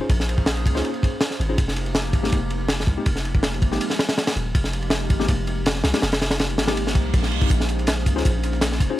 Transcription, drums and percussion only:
0.09 kick, ride
0.20 snare
0.29 ride
0.38 kick
0.46 snare, ride
0.57 ride
0.66 kick, ride
0.76 snare
0.84 ride
0.94 ride
1.03 kick, ride
1.21 snare, ride
1.31 snare
1.41 ride
1.58 kick, ride
1.68 snare
1.76 ride
1.86 ride
1.95 snare, ride
2.13 kick, ride
2.24 snare
2.32 kick, ride
2.50 ride
2.68 snare, ride
2.80 snare
2.87 kick, ride
3.06 kick, ride
3.16 snare
3.25 ride
3.35 kick
3.43 snare, ride
3.54 ride
3.62 kick, ride
3.72 snare
3.81 ride
3.90 snare
3.99 snare, ride
4.09 snare, ride
4.18 snare, ride
4.27 snare, ride
4.36 ride
4.55 kick, ride
4.64 snare
4.73 ride
4.82 ride
4.90 snare, ride
5.10 kick, ride
5.20 snare
5.28 kick, ride
5.47 ride
5.66 snare, ride
5.75 snare
5.84 snare, ride
5.94 snare, ride
6.02 snare, ride
6.12 snare, ride
6.22 snare, ride
6.31 snare, ride
6.39 snare, ride
6.50 ride
6.58 snare, ride
6.67 snare, ride
6.77 ride
6.87 snare
6.95 kick, ride
7.14 kick, ride
7.23 snare
7.32 ride
7.42 kick, ride
7.50 kick, closed hi-hat, ride
7.60 snare
7.69 closed hi-hat, ride
7.79 snare, ride
7.87 snare, closed hi-hat, ride
8.06 kick, closed hi-hat, ride
8.17 snare
8.25 kick, closed hi-hat, ride
8.43 closed hi-hat, ride
8.53 snare
8.61 snare, closed hi-hat, ride
8.72 snare
8.80 kick, closed hi-hat, ride

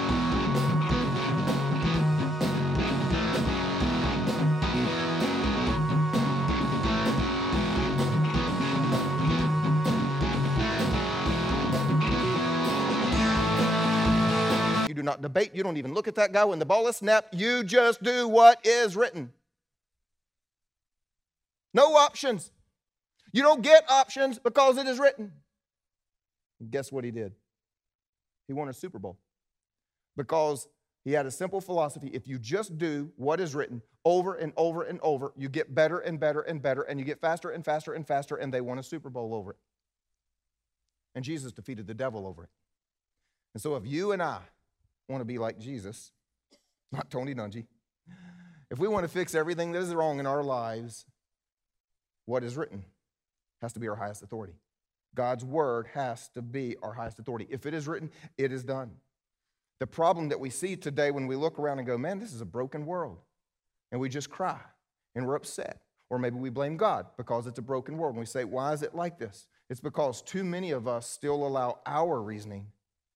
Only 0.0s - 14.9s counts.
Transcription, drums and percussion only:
0.09 kick, open hi-hat
0.32 kick
0.55 snare, open hi-hat, tambourine
0.89 kick
1.01 open hi-hat
1.47 snare, open hi-hat, tambourine
1.83 kick
1.94 kick, open hi-hat
2.41 snare, open hi-hat, tambourine
2.75 kick
2.87 open hi-hat
3.11 kick
3.33 snare, open hi-hat, tambourine
3.45 kick
3.80 kick, open hi-hat
4.04 kick
4.27 snare, open hi-hat, tambourine
4.62 kick
4.74 open hi-hat
5.20 snare, open hi-hat, tambourine
5.44 kick
5.67 kick, open hi-hat
6.13 snare, open hi-hat, tambourine
6.48 kick
6.61 open hi-hat
6.83 kick
7.05 snare, open hi-hat, tambourine
7.18 kick
7.53 kick, open hi-hat
7.76 kick
7.98 snare, open hi-hat, tambourine
8.34 kick
8.47 open hi-hat
8.92 snare, open hi-hat, tambourine
9.27 kick
9.38 kick, open hi-hat
9.85 snare, open hi-hat, tambourine
10.21 kick
10.33 open hi-hat
10.56 kick
10.69 snare
10.79 snare, open hi-hat, tambourine
10.91 kick
11.26 kick, open hi-hat
11.49 kick
11.72 snare, open hi-hat, tambourine
12.07 kick
12.19 open hi-hat
12.64 snare, tambourine
12.77 snare
12.89 snare
13.00 snare
13.12 kick, crash
13.36 kick, open hi-hat
13.57 snare, open hi-hat, tambourine
13.82 open hi-hat
13.94 snare
14.05 kick, open hi-hat
14.29 open hi-hat
14.50 snare, open hi-hat, tambourine
14.74 open hi-hat

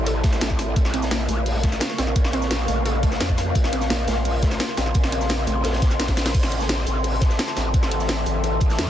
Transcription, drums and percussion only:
0.06 closed hi-hat, shaker
0.24 kick, snare, closed hi-hat, shaker
0.33 snare, shaker
0.41 snare, closed hi-hat, shaker
0.50 kick, snare
0.59 snare, closed hi-hat, open hi-hat, shaker
0.76 kick, closed hi-hat, shaker
0.85 snare
0.94 closed hi-hat
1.02 snare, shaker
1.11 snare, closed hi-hat, shaker
1.28 closed hi-hat, open hi-hat, shaker
1.46 closed hi-hat, open hi-hat, shaker
1.63 kick, snare, closed hi-hat, shaker
1.72 snare, shaker
1.80 snare, closed hi-hat, shaker
1.90 snare
1.98 snare, closed hi-hat, open hi-hat, shaker
2.07 snare
2.16 kick, closed hi-hat, shaker
2.24 snare
2.33 closed hi-hat
2.42 snare, shaker
2.51 snare, closed hi-hat, shaker
2.68 closed hi-hat, open hi-hat, shaker
2.85 closed hi-hat, shaker
3.03 kick, closed hi-hat, shaker
3.12 snare, shaker
3.20 snare, closed hi-hat, shaker
3.29 kick, snare
3.38 snare, closed hi-hat, open hi-hat, shaker
3.55 kick, closed hi-hat, shaker
3.64 snare
3.73 closed hi-hat
3.81 snare, shaker
3.90 snare, closed hi-hat, shaker
4.08 snare, closed hi-hat, open hi-hat, shaker
4.25 closed hi-hat, open hi-hat, shaker
4.42 kick, snare, closed hi-hat, shaker
4.51 snare, shaker
4.60 snare, closed hi-hat, shaker
4.68 snare
4.77 snare, closed hi-hat, open hi-hat, shaker
4.86 snare
4.94 kick, closed hi-hat, shaker
5.04 snare
5.12 closed hi-hat, shaker
5.21 snare, shaker
5.29 snare, closed hi-hat, shaker
5.47 closed hi-hat, open hi-hat, shaker
5.64 snare, closed hi-hat, shaker
5.73 snare, closed hi-hat
5.82 kick, snare, closed hi-hat, shaker
5.91 snare, closed hi-hat, shaker
6.00 snare, closed hi-hat, shaker
6.08 kick, snare
6.17 snare, closed hi-hat, open hi-hat, shaker
6.26 snare, closed hi-hat
6.34 kick, closed hi-hat, crash, shaker
6.43 snare
6.52 closed hi-hat
6.61 snare, shaker
6.69 snare, closed hi-hat, shaker
6.87 closed hi-hat, open hi-hat, shaker
7.04 closed hi-hat, open hi-hat, shaker
7.21 kick, snare, closed hi-hat, shaker
7.30 snare, shaker
7.39 snare, closed hi-hat, shaker
7.48 snare
7.57 snare, closed hi-hat, open hi-hat, shaker
7.74 kick, closed hi-hat, shaker
7.83 snare
7.91 closed hi-hat
8.00 snare, shaker
8.08 snare, closed hi-hat, shaker
8.26 closed hi-hat, open hi-hat, shaker
8.44 closed hi-hat, shaker
8.60 kick, closed hi-hat, shaker
8.70 snare, shaker
8.78 snare, closed hi-hat, shaker

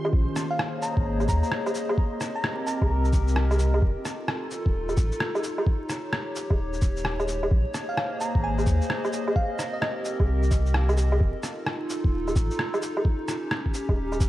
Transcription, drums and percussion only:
0.05 low woodblock
0.13 kick
0.36 cross-stick, cabasa, shaker
0.59 cross-stick
0.82 cabasa, shaker
0.97 kick
1.20 low woodblock, shaker
1.28 kick, cabasa, shaker
1.43 shaker
1.52 cross-stick
1.66 low woodblock, shaker
1.75 cabasa, shaker
1.89 low woodblock
1.98 kick
2.21 cross-stick, cabasa, shaker
2.44 cross-stick
2.67 cabasa, shaker
2.82 kick, low woodblock
3.05 shaker
3.13 kick, cabasa, shaker
3.28 shaker
3.36 cross-stick
3.51 low woodblock, shaker
3.59 cabasa, shaker
3.74 low woodblock
3.82 kick
4.05 cross-stick, cabasa, shaker
4.28 cross-stick
4.51 cabasa, shaker
4.66 kick
4.89 low woodblock, shaker
4.97 kick, cabasa, shaker
5.12 shaker
5.20 cross-stick
5.35 low woodblock, shaker
5.44 cabasa, shaker
5.58 low woodblock
5.67 kick
5.89 cross-stick, cabasa, shaker
6.13 cross-stick
6.36 cabasa, shaker
6.50 kick, low woodblock
6.73 shaker
6.82 kick, cabasa, shaker
6.97 shaker
7.05 cross-stick
7.20 low woodblock, shaker
7.28 cabasa, shaker
7.43 low woodblock
7.51 kick
7.74 cross-stick, cabasa, shaker
7.97 cross-stick
8.21 cabasa, shaker
8.35 kick
8.58 low woodblock, shaker
8.67 kick, cabasa, shaker
8.81 shaker
8.90 cross-stick
9.05 low woodblock, shaker
9.13 cabasa, shaker
9.28 low woodblock
9.36 kick
9.59 cross-stick, cabasa, shaker
9.82 cross-stick
10.05 cabasa, shaker
10.20 kick, low woodblock
10.43 shaker
10.51 kick, cabasa, shaker
10.66 shaker
10.74 cross-stick
10.89 low woodblock, shaker
10.97 cabasa, shaker
11.12 low woodblock
11.21 kick
11.43 cross-stick, cabasa, shaker
11.66 cross-stick
11.90 cabasa, shaker
12.04 kick
12.28 low woodblock, shaker
12.36 kick, cabasa, shaker
12.51 shaker
12.59 cross-stick
12.74 low woodblock, shaker
12.82 cabasa, shaker
12.97 low woodblock
13.05 kick
13.28 cross-stick, cabasa, shaker
13.51 cross-stick
13.66 kick
13.74 cabasa, shaker
13.89 kick, low woodblock
14.12 low woodblock, shaker
14.20 kick, cabasa, shaker

